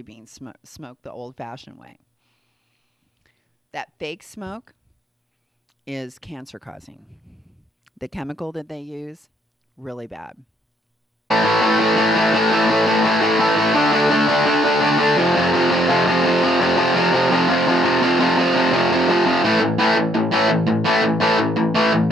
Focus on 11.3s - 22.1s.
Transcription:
11.30 11.43 A2 medium
11.30 11.44 E3 medium
11.30 11.44 A3 loud
11.43 11.61 A2 loud
11.43 11.61 E3 loud
11.43 11.63 A3 loud
11.62 11.78 A2 medium
11.62 11.78 E3 loud
11.62 11.80 A3 medium
11.79 11.96 A2 medium
11.79 11.96 E3 medium
11.79 11.97 A3 medium
11.97 12.14 A2 loud
11.97 12.15 E3 loud
11.97 12.16 A3 loud
12.15 12.33 A2 medium
12.15 12.33 E3 medium
12.15 12.35 A3 loud
12.34 12.50 A2 loud
12.34 12.50 E3 loud
12.34 12.52 A3 loud
12.51 12.68 A2 medium
12.51 12.69 E3 loud
12.51 12.70 A3 loud
12.69 12.85 A2 medium
12.69 12.86 E3 loud
12.69 12.87 A3 loud
12.86 13.03 A2 loud
12.86 13.04 E3 loud
12.86 13.05 A3 loud
13.04 13.20 A2 loud
13.04 13.21 E3 medium
13.04 13.22 A3 medium
13.21 13.38 A2 medium
13.21 13.39 E3 medium
13.21 13.40 A3 loud
13.39 13.56 A2 medium
13.39 13.57 E3 loud
13.39 13.58 A3 loud
13.57 13.74 A2 medium
13.57 13.74 E3 medium
13.57 13.75 A3 medium
13.74 13.91 D3 loud
13.74 13.93 A3 loud
13.74 13.92 D4 loud
13.93 14.09 D3 medium
13.93 14.10 A3 loud
13.93 14.10 D4 loud
14.10 14.26 D3 medium
14.10 14.28 A3 loud
14.10 14.28 D4 medium
14.28 14.45 D3 medium
14.28 14.46 A3 loud
14.28 14.46 D4 medium
14.46 14.63 D3 medium
14.46 14.64 A3 medium
14.46 14.64 D4 medium
14.64 14.80 D3 loud
14.64 14.82 A3 loud
14.64 14.82 D4 loud
14.81 14.97 D3 loud
14.81 14.99 A3 loud
14.81 14.99 D4 loud
14.99 15.16 D3 medium
14.99 15.18 A3 medium
14.99 15.16 D4 medium
15.17 15.35 F2 loud
15.17 15.35 C3 loud
15.17 15.36 F3 loud
15.36 15.52 F2 loud
15.36 15.53 C3 loud
15.36 15.54 F3 loud
15.54 15.69 F2 medium
15.54 15.70 C3 medium
15.54 15.70 F3 medium
15.70 15.87 F2 loud
15.70 15.88 C3 medium
15.70 15.88 F3 loud
15.88 16.06 F2 medium
15.88 16.06 C3 medium
15.88 16.07 F3 loud
16.07 16.23 F2 medium
16.07 16.24 C3 medium
16.07 16.24 F3 medium
16.24 16.41 F2 medium
16.24 16.42 C3 loud
16.24 16.42 F3 loud
16.42 16.59 F2 medium
16.42 16.59 C3 medium
16.42 16.59 F3 medium
16.60 16.77 F2 loud
16.60 16.76 C3 loud
16.60 16.77 F3 loud
16.77 16.95 F2 medium
16.77 16.94 C3 loud
16.77 16.96 F3 medium
16.95 17.13 F2 medium
16.95 17.13 C3 loud
16.95 17.14 F3 loud
17.13 17.29 F2 medium
17.13 17.30 C3 medium
17.13 17.31 F3 medium
17.30 17.48 F2 medium
17.30 17.48 C3 medium
17.30 17.49 F3 loud
17.49 17.66 F2 medium
17.49 17.67 C3 medium
17.49 17.67 F3 loud
17.67 17.83 F2 medium
17.67 17.83 C3 medium
17.67 17.84 F3 loud
17.84 18.00 F2 medium
17.84 18.01 C3 medium
17.84 18.02 F3 medium
18.01 18.18 F2 loud
18.01 18.19 C3 loud
18.01 18.20 F3 loud
18.20 18.36 F2 medium
18.20 18.37 C3 medium
18.20 18.38 F3 loud
18.38 18.54 F2 medium
18.38 18.54 C3 medium
18.38 18.55 F3 loud
18.55 18.71 F2 medium
18.55 18.72 C3 medium
18.55 18.72 F3 medium
18.72 18.90 F2 medium
18.72 18.91 C3 loud
18.72 18.91 F3 loud
18.91 19.07 F2 medium
18.91 19.08 C3 medium
18.91 19.08 F3 medium
19.09 19.24 F2 loud
19.09 19.25 C3 medium
19.09 19.25 F3 loud
19.25 19.42 F2 medium
19.25 19.43 C3 medium
19.25 19.43 F3 medium
19.44 19.59 A2 medium
19.44 19.60 E3 loud
19.44 19.61 A3 loud
19.60 19.77 A2 medium
19.60 19.77 E3 medium
19.79 19.95 A2 medium
19.79 19.96 E3 medium
19.79 19.96 A3 medium
19.96 20.13 A2 medium
19.96 20.13 E3 medium
20.15 20.31 A2 medium
20.15 20.31 E3 medium
20.32 20.48 A2 medium
20.32 20.49 E3 loud
20.32 20.50 A3 medium
20.49 20.66 A2 medium
20.49 20.66 E3 medium
20.68 20.84 A2 medium
20.68 20.84 E3 medium
20.85 21.02 A2 medium
20.85 21.02 E3 loud
20.85 21.03 A3 loud
21.03 21.19 A2 medium
21.03 21.19 E3 medium
21.20 21.37 A2 medium
21.20 21.38 E3 medium
21.20 21.38 A3 medium
21.39 21.55 A2 medium
21.39 21.55 E3 medium
21.56 21.73 A2 medium
21.56 21.73 E3 medium
21.75 21.92 A2 medium
21.75 21.92 E3 medium
21.75 21.92 A3 medium
21.93 22.09 A2 medium
21.93 22.09 E3 medium

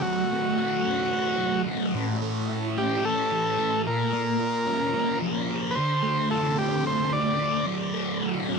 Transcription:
0.00 1.37 F#3 medium
0.00 0.30 A3 medium
0.00 1.62 F#4 medium
0.31 1.12 A3 medium
0.58 1.94 F#4 medium
0.85 2.77 C#4 medium
1.13 1.66 A3 medium
1.38 1.93 F#3 medium
1.67 1.94 A3 medium
1.94 3.30 A2 medium
2.21 3.02 A3 medium
2.49 3.85 E4 medium
2.77 3.86 C#4 medium
2.77 3.05 G4 medium
3.04 3.57 A3 medium
3.04 3.82 A4 loud
3.31 3.85 E3 medium
3.58 3.85 A3 medium
3.86 5.22 A#2 medium
3.86 5.19 A#4 medium
4.13 4.93 A#3 medium
4.40 5.76 F4 medium
4.67 5.76 C#4 medium
4.94 5.49 A#3 medium
5.21 5.76 F3 medium
5.50 5.77 A#3 medium
5.71 5.75 B4 medium
5.75 7.09 D3 medium
5.75 6.29 C5 medium
6.03 6.83 A3 medium
6.31 7.67 F4 medium
6.31 6.57 A4 medium
6.56 7.67 C4 medium
6.56 6.85 G4 medium
6.84 7.38 A3 medium
6.84 7.13 C5 medium
7.10 7.66 D3 medium
7.10 7.66 D5 medium
7.38 7.92 A3 medium
7.66 8.58 F#3 medium
7.93 8.58 A3 medium
8.22 8.58 F#4 medium
8.48 8.58 C#4 medium

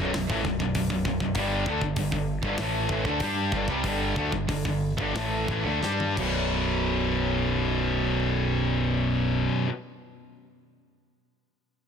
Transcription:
0.00 0.14 B0 loud
0.00 0.14 B1 medium
0.00 0.14 F#2 medium
0.00 kick loud
0.14 0.29 B0 medium
0.14 0.29 B1 medium
0.14 0.30 F#2 medium
0.14 snare loud
0.14 open hi-hat medium
0.29 0.44 A1 medium
0.29 0.44 A2 medium
0.29 0.45 E3 medium
0.29 kick loud
0.45 0.59 B0 medium
0.45 0.60 B1 medium
0.45 0.60 F#2 medium
0.45 kick medium
0.60 0.74 B0 medium
0.60 0.74 B1 medium
0.60 0.75 F#2 medium
0.60 kick medium
0.75 0.89 B0 medium
0.75 0.90 B1 medium
0.75 0.91 F#2 medium
0.75 kick medium
0.75 open hi-hat medium
0.90 1.04 B0 medium
0.90 1.05 B1 medium
0.90 1.05 F#2 medium
0.90 kick medium
1.05 1.20 B0 medium
1.05 1.20 B1 medium
1.05 1.21 F#2 medium
1.05 kick medium
1.20 1.35 B0 medium
1.20 1.35 B1 medium
1.20 1.35 F#2 medium
1.20 kick medium
1.35 1.64 G1 medium
1.35 1.65 G2 medium
1.35 1.65 D3 medium
1.35 1.66 G3 medium
1.35 kick medium
1.35 open hi-hat soft
1.66 1.81 D2 medium
1.66 1.81 D3 medium
1.66 1.82 A3 medium
1.66 kick loud
1.81 1.95 G1 medium
1.81 1.97 G2 medium
1.81 1.97 D3 medium
1.81 kick medium
1.96 2.11 G1 medium
1.96 2.12 G2 medium
1.96 2.13 D3 medium
1.96 kick medium
1.96 open hi-hat medium
2.12 2.41 G1 medium
2.12 2.37 G2 medium
2.12 2.38 D3 medium
2.12 kick medium
2.43 2.57 G1 loud
2.43 2.58 G2 medium
2.43 2.58 D3 medium
2.43 kick loud
2.58 2.87 A1 medium
2.58 2.89 A2 medium
2.58 2.89 E3 loud
2.58 2.89 A3 loud
2.58 snare loud
2.58 open hi-hat medium
2.89 3.04 A1 medium
2.89 3.04 A2 medium
2.89 3.04 E3 medium
2.89 kick medium
3.05 3.19 D2 medium
3.05 3.20 D3 medium
3.05 3.20 A3 loud
3.05 kick medium
3.20 3.50 G2 medium
3.20 3.52 G3 medium
3.20 3.52 D4 medium
3.20 3.52 G4 medium
3.20 kick medium
3.20 open hi-hat soft
3.52 3.67 G1 medium
3.52 3.68 G2 medium
3.52 3.68 D3 medium
3.52 kick medium
3.68 3.83 C2 medium
3.68 3.83 C3 medium
3.68 3.83 G3 loud
3.68 kick medium
3.84 4.14 G1 medium
3.84 4.15 G2 medium
3.84 4.15 D3 medium
3.84 4.16 G3 medium
3.84 kick medium
3.84 open hi-hat soft
4.16 4.31 D2 medium
4.16 4.31 D3 medium
4.16 4.32 A3 loud
4.16 kick medium
4.32 4.47 G1 medium
4.32 4.47 G2 medium
4.32 4.47 D3 medium
4.32 kick medium
4.48 4.64 G1 medium
4.48 4.64 G2 medium
4.48 4.65 D3 medium
4.48 kick medium
4.48 open hi-hat medium
4.65 4.95 G1 medium
4.65 4.91 G2 medium
4.65 4.91 D3 medium
4.65 kick medium
4.97 5.13 G1 medium
4.97 5.13 G2 medium
4.97 5.14 D3 medium
4.97 kick loud
5.14 5.46 A1 medium
5.14 5.47 A2 loud
5.14 5.47 E3 medium
5.14 5.48 A3 loud
5.14 snare loud
5.14 open hi-hat soft
5.48 5.64 A1 loud
5.48 5.64 A2 medium
5.48 5.65 E3 medium
5.48 kick medium
5.65 5.81 D2 medium
5.65 5.81 D3 medium
5.65 5.81 A3 medium
5.82 6.15 G2 medium
5.82 6.16 G3 medium
5.82 6.16 D4 loud
5.82 6.16 G4 loud
5.82 snare medium
6.00 high tom medium
6.15 9.47 B0 medium
6.15 9.65 B1 medium
6.15 9.67 F#2 medium
6.15 9.69 B2 medium
6.15 kick medium
6.15 crash medium

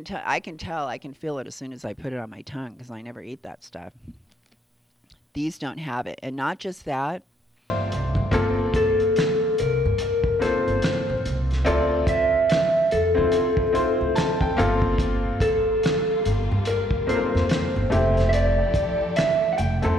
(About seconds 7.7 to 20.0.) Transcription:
7.70 8.30 A#2 medium
7.70 8.30 G3 medium
7.70 7.87 A3 medium
7.70 7.87 A#3 medium
7.70 7.87 C4 medium
7.70 7.87 F4 medium
7.70 8.30 F4 medium
7.70 8.29 C5 medium
7.70 8.33 D5 medium
7.70 8.34 E5 medium
7.70 8.34 F5 medium
7.92 8.13 C2 medium
7.92 closed hi-hat medium
8.15 8.30 G2 loud
8.15 kick medium
8.31 8.67 G1 medium
8.31 9.64 A#3 medium
8.31 9.65 C4 medium
8.31 9.65 F4 medium
8.31 9.66 A4 medium
8.31 kick medium
8.31 closed hi-hat medium
8.74 9.54 A4 medium
8.74 kick medium
8.74 closed hi-hat medium
9.00 closed hi-hat soft
9.16 finger snap medium
9.16 snare medium
9.16 closed hi-hat medium
9.58 9.80 C2 medium
9.58 10.42 A#4 medium
9.58 closed hi-hat medium
9.85 9.98 G2 medium
9.98 closed hi-hat medium
10.24 kick medium
10.39 11.42 A#3 medium
10.39 11.42 C4 medium
10.39 11.42 F4 medium
10.39 11.43 A4 medium
10.39 11.20 C5 loud
10.39 closed hi-hat medium
10.43 muted upright bass stroke soft
10.43 snare soft
10.68 10.80 G1 medium
10.68 closed hi-hat soft
10.82 finger snap medium
10.82 snare loud
10.82 closed hi-hat medium
11.09 11.22 A#1 medium
11.25 11.60 C2 medium
11.25 closed hi-hat medium
11.51 snare soft
11.51 closed hi-hat soft
11.65 12.01 D2 loud
11.65 12.82 C4 medium
11.65 12.82 E4 medium
11.65 12.83 F4 medium
11.65 12.83 A4 loud
11.65 12.04 D5 loud
11.65 closed hi-hat medium
12.07 12.87 E5 loud
12.07 kick medium
12.07 closed hi-hat medium
12.50 finger snap medium
12.50 snare loud
12.50 closed hi-hat medium
12.91 13.13 F2 medium
12.91 14.54 A4 medium
12.91 closed hi-hat medium
13.15 13.31 D3 medium
13.15 13.63 C4 medium
13.15 13.63 E4 medium
13.15 13.63 F4 medium
13.15 13.64 C5 medium
13.32 closed hi-hat medium
13.57 kick medium
13.73 14.43 C4 medium
13.73 14.43 E4 medium
13.73 14.43 F4 medium
13.73 14.44 C5 medium
13.73 muted upright bass stroke soft
13.73 closed hi-hat medium
14.01 14.14 D2 medium
14.15 14.39 A5 medium
14.15 finger snap medium
14.15 snare loud
14.15 closed hi-hat medium
14.41 14.55 F2 medium
14.41 14.56 G5 medium
14.41 kick medium
14.57 15.28 G1 loud
14.57 15.92 A#3 medium
14.57 15.92 C4 medium
14.57 15.93 F4 medium
14.57 15.93 A4 loud
14.57 14.96 F5 medium
14.57 closed hi-hat medium
14.82 kick medium
14.98 17.87 G3 medium
14.98 17.87 A#3 medium
14.98 17.87 F4 medium
14.98 kick loud
14.98 closed hi-hat medium
15.40 16.20 A4 loud
15.40 kick medium
15.40 closed hi-hat medium
15.83 finger snap medium
15.83 snare loud
15.83 closed hi-hat medium
16.25 16.46 G1 medium
16.25 closed hi-hat medium
16.51 16.64 G2 medium
16.65 17.09 A#4 medium
16.65 closed hi-hat medium
16.91 kick medium
17.07 17.90 A#3 medium
17.07 17.89 C4 medium
17.07 17.91 F4 medium
17.07 17.16 A4 medium
17.07 18.31 C5 medium
17.07 muted upright bass stroke soft
17.07 closed hi-hat medium
17.15 17.95 A#4 medium
17.35 17.47 F2 medium
17.35 snare soft
17.49 finger snap medium
17.49 snare loud
17.49 closed hi-hat medium
17.76 17.89 G1 medium
17.90 18.61 F1 medium
17.90 19.97 F3 medium
17.90 19.25 A3 medium
17.90 19.26 C4 medium
17.90 19.97 E4 medium
17.90 19.26 E4 medium
17.90 19.97 G4 medium
17.90 19.26 G4 medium
17.90 19.97 A4 medium
17.90 closed hi-hat medium
18.17 snare soft
18.17 closed hi-hat soft
18.29 18.33 E5 medium
18.29 closed hi-hat medium
18.34 19.16 D5 medium
18.74 kick medium
18.74 closed hi-hat medium
19.16 19.52 E5 medium
19.16 finger snap medium
19.16 snare loud
19.16 closed hi-hat medium
19.53 19.57 F#5 medium
19.58 19.79 F1 medium
19.58 19.98 G5 medium
19.58 closed hi-hat medium
19.82 19.97 F2 medium
19.82 19.98 A3 medium
19.82 19.98 C4 medium
19.82 19.98 E4 medium
19.82 19.98 A4 medium
19.82 closed hi-hat soft

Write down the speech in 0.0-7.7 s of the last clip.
tell I can tell I can feel it as soon as I put it on my tongue cuz I never eat that stuff. These don't have it. And not just that,